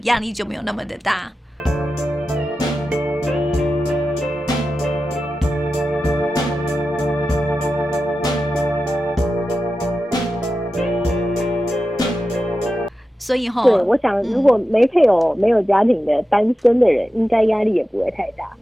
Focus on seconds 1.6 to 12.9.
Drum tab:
HH |xxxxxxxxxxxx|xxxxxxxxxxxx|xxxxxxxxxxxx|
SD |---o-----o--|---o-----o--|---o-----o--|
BD |o-----o-----|o-o---o-----|o-----o-----|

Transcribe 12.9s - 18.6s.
所以哈，对，我想如果没配偶、嗯、没有家庭的单身的人，应该压力也不会太大。